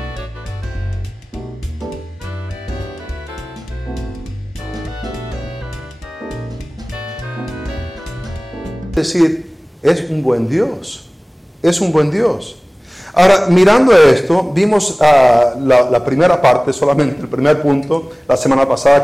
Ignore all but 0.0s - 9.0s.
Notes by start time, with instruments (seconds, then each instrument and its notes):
Already playing: upright bass B1, saxophone section B3 F#4 A4 D5
0.16 upright bass A1, saxophone section A3 D4 F#4 C#5, kick, ride
0.34 saxophone section A3 D4 F#4 B4
0.45 upright bass G1, saxophone section B3 F#4 A4 D5, kick, hi-hat pedal, ride
0.62 saxophone section A3 E4 F#4 C5, kick, crash
0.75 upright bass F#1
0.93 ride
1.04 upright bass A1, kick, hi-hat pedal, ride
1.22 muted upright bass stroke, ride
1.33 upright bass B1, grand piano G3 A3 B3 D#4 F#4, kick, ride
1.63 upright bass D#2, kick, hi-hat pedal, ride
1.80 grand piano E3 G3 B3 D4 A4, snare, ride
1.92 upright bass E2, kick, ride
2.21 upright bass F#2, saxophone section G3 D4 E4 B4, kick, hi-hat pedal, ride
2.49 upright bass G2, saxophone section B3 E4 G4 D5, kick, ride
2.68 grand piano E3 G3 B3 D4 F#4, saxophone section B3 E4 G4 C#5, kick, crash
2.79 upright bass E2, hi-hat pedal
2.97 saxophone section A3 E4 F#4 B4, ride
3.08 upright bass D2, kick, ride
3.26 saxophone section F#3 C4 E4 A4, ride
3.38 upright bass C2, kick, hi-hat pedal, ride
3.56 snare, ride
3.67 upright bass B1, saxophone section A3 E4 F#4 C5, kick, ride
3.86 grand piano E3 A3 B3 C4 F#4
3.96 upright bass A1, kick, hi-hat pedal, ride
4.07 upright bass F#1
4.15 upright bass D1, ride
4.26 upright bass G1, kick, ride
4.55 upright bass G#1, saxophone section B3 F#4 A4 D5, kick, hi-hat pedal, ride
4.73 snare, ride
4.85 upright bass A1, saxophone section D4 A4 B4 F#5, kick, ride
5.02 grand piano G3 A3 B3 D4 F#4, saxophone section D4 A4 B4 E5, snare
5.14 upright bass A#1, kick, hi-hat pedal, ride
5.31 saxophone section B3 E4 G4 C#5, kick, crash
5.44 upright bass B1
5.61 saxophone section G3 D4 E4 B4, kick
5.72 upright bass D2, kick, hi-hat pedal, ride
5.91 ride
6.01 upright bass D#2, saxophone section C#4 G4 A#4 D#5, kick, ride
6.20 grand piano G3 A#3 C#4 D#4 A4
6.30 upright bass A#1, kick, hi-hat pedal, ride
6.49 snare
6.60 upright bass D2, kick, ride
6.70 upright bass B1
6.78 upright bass A1, snare
6.89 upright bass A2, saxophone section B3 F#4 D5, kick, hi-hat pedal, ride
6.93 saxophone section A4
7.07 snare
7.18 upright bass B2, saxophone section A3 D#4 C5, kick, ride
7.22 saxophone section F#4
7.36 grand piano A3 B3 C4 D#4 F#4
7.47 upright bass F#2, saxophone section A3 D#4 F#4 B4, kick, hi-hat pedal, ride
7.57 upright bass D#2
7.65 upright bass B1, saxophone section B3 E4 G4 C#5, kick, crash
7.77 upright bass E2
7.94 saxophone section G3 D4 E4 B4, muted upright bass stroke, snare
8.06 upright bass B1, kick, hi-hat pedal, ride
8.17 upright bass G1
8.23 upright bass E1, saxophone section A#3 E4 G4 C#5, snare, ride
8.35 upright bass A1, kick, ride
8.53 grand piano G3 A#3 C#4 E4 A4
8.64 upright bass A#1, hi-hat pedal, high tom
8.82 high tom
8.93 upright bass D2, kick, crash